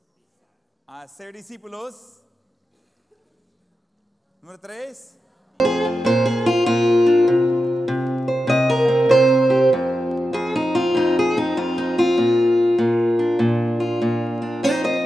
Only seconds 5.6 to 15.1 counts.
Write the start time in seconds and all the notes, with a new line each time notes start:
Already playing: F2 A3
5.65 G#4
5.85 F4
6.05 A#2 C5
6.26 G#4
6.46 F4
6.66 A#2 F4
7.06 D4
7.28 C3
7.88 C3
8.28 C5
8.47 C3 D#5
8.70 A#4
8.88 C4
9.09 C3 C5
9.50 G4
9.73 F2
10.33 F2 G#4
10.56 D#4
10.75 C4 F4
10.95 F2 D#4
11.19 G#4
11.37 C4 D#4
11.57 F2 F4
11.78 D#4
11.98 C4 F4
12.17 A#2
12.78 A#2
13.19 D4
13.39 A#2
13.80 F4
14.01 A#2
14.42 D4
14.63 F2 D#4 C5
14.84 C5 D#5